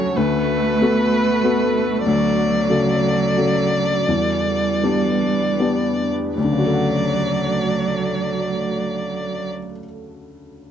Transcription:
Already playing: D2 F#3 C#4 F#4 A4 C#5
0.16 D2 A3 B3 B4
0.81 B3 F#4 A4
1.44 B3 F#4 A4
2.05 D2 C#3 F#3 D5
2.70 C#3 F#4 A4
3.37 C#3 F#4 A4
4.08 E2 G3 D4 G4 B4
4.84 B3 D4 G4
5.60 B3 D4 G4
6.36 D2 F#3 A3 F#4 A4 D5
6.44 D3
6.51 C#3
6.59 F#4
6.66 A4
6.73 F#5

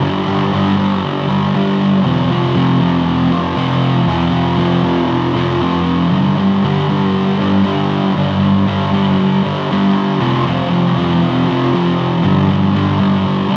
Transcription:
0.01 G2 D3 G3
0.27 D3 G3
0.52 G2 D3 G3
0.77 D3 G3
1.28 D3 G3
1.54 G2 D3 G3
2.04 F2 C3 F3
2.30 C3 F3
2.54 F2 C3 F3
2.80 C3 F3
3.31 C3 F3
3.55 F2 C3 F3
4.06 F2 C3 F3
4.31 C3 F3
4.57 F2 C3 F3
4.83 C3 F3
5.35 C3 F3
5.61 F2 C3 F3
6.11 G2 D3 G3
6.35 D3 G3
6.63 G2 D3 G3
6.88 D3 G3
7.38 D3 G3
7.63 G2 D3 G3
8.15 G2 D3 G3
8.40 D3 G3
8.67 G2 D3 G3
8.92 D3 G3
9.43 D3 G3
9.70 G2 D3 G3
10.20 F2 C3 F3
10.46 C3 F3
10.70 F2 C3 F3
10.97 C3 F3
11.48 C3 F3
11.73 F2 C3 F3
12.24 G2 D3 G3
12.49 D3 G3
12.73 G2 D3 G3
13.00 D3 G3
13.49 D3 G3

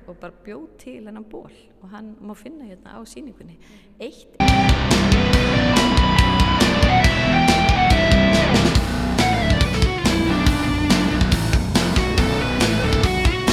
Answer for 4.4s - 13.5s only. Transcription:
Already playing: C2 G2 C3 G4 G5
4.46 A1 C2 G2 C3, kick, crash
4.68 C1 C2 G2 C3, kick
4.90 C1 C2 G2 C3, snare, crash
5.11 C1 C2 G2 C3 B3 B4, kick
5.32 B0 B1 F#2 B2, kick, crash
5.37 B2
5.54 A1 B1 F#2 B2 D4 D5
5.74 B0 B1 F#2 B2 B4 B5, snare, crash
5.96 B0 B1 F#2 B2, kick
6.16 B0 B1 F#2 B2 B4 B5, kick, crash
6.40 B0 B1 F#2 B2, kick
6.59 B0 B1 F#2 D4 D5, snare, crash
6.63 B1 F#2 B2
6.82 D#1 B1 F#2 B2, kick
6.89 F#4 F#5
7.00 E1 E2 E4 E5
7.04 E2 B2 E3, kick, crash
7.24 E1 E2 B2 E3
7.33 G4 G5
7.47 E1 E2 B2 E3, snare, crash
7.68 E1 E2 B2 E3, kick
7.76 F#4 F#5
7.88 C1 C2 G2 C3 E4 E5, kick, crash
8.11 C1 C2 G2 C3, kick
8.31 C1 C2 G2 C3, snare
8.53 C1 C2 G2 C3, snare
8.65 snare
8.75 B0 B1 F#2 B2, kick, open hi-hat
9.18 A1 A2 E3 A3 F#5, snare, open hi-hat
9.34 F5
9.38 D1 D2 A2 D3 E5
9.50 D5, kick
9.60 B0 B1 F#2, kick, open hi-hat
9.66 B4
9.73 A4, snare
9.82 kick
9.86 F#4
9.98 F4
10.04 B0 B1 F#2, snare, open hi-hat
10.10 E4
10.25 B0 B1 F#2 B2
10.31 D4
10.47 kick, open hi-hat
10.67 B0 B1 F#2
10.89 F#1 F#2 C#3 F#3, snare, open hi-hat
11.11 B0 B1 F#2 B2
11.21 kick
11.31 A1 A2 E3 A3, kick, open hi-hat
11.53 B0 B1 F#2, kick
11.74 F1 F2 C3 F3, snare, open hi-hat
11.96 B0 B1 F#2 F#4, kick, snare
12.17 B0 B1 F#2 B2 A4, kick, open hi-hat
12.42 B4
12.60 A1 A2 E3 A3, snare, open hi-hat
12.81 D1 D2 A2 D3
12.85 A4
12.93 kick
13.03 B0 B1 F#2 F#4, kick, open hi-hat
13.25 F#4, kick
13.46 B0 B1 F#2, snare, open hi-hat

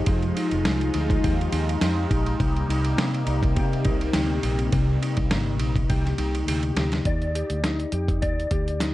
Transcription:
Already playing: F3 G#3 D#4 G4
0.06 F1 F3 F4, kick, ride
0.23 ride
0.37 D#4, ride
0.51 F1, ride
0.65 C2 G#3, snare, ride
0.81 ride
0.94 D2 D#4, ride
1.10 kick, ride
1.24 D#2 G4, kick, ride
1.41 ride
1.52 D#2 D#4, ride
1.69 ride
1.81 F2 G4, snare, ride
2.10 A#1 D#4, kick, ride
2.26 ride
2.40 C2 C3 G3 A#3, kick, ride
2.56 ride
2.69 C2 D#4, ride
2.85 ride
2.97 C3 A#3, snare, ride
3.14 ride
3.27 C2 D#4, ride
3.43 kick, ride
3.56 C3 G4, kick, ride
3.73 ride
3.85 C2 D#4, kick, ride
4.01 ride
4.13 D2 G4, snare, ride
4.43 A#1 D#4, ride
4.59 ride
4.72 C2 C3, kick, ride
5.02 D#4, ride
5.17 C2, kick, ride
5.30 G1 A#3, snare, ride
5.59 A#1 D#4, ride
5.76 kick, ride
5.89 C2 G4, kick, ride
6.06 snare, ride
6.18 C2 D#4, ride
6.35 ride
6.47 D2 G4, ride
6.63 ride
6.76 D2 D#4, snare, ride
6.92 snare, ride
7.05 D#2 D5, kick, closed hi-hat
7.22 closed hi-hat
7.35 G4, closed hi-hat
7.50 D2, closed hi-hat
7.63 D#4, snare, closed hi-hat
7.80 closed hi-hat
7.92 F2 G4, closed hi-hat
8.08 kick, closed hi-hat
8.22 D#2 D5, kick, closed hi-hat
8.40 closed hi-hat
8.51 D2 G4, kick, closed hi-hat
8.68 closed hi-hat
8.80 D#4, snare, closed hi-hat

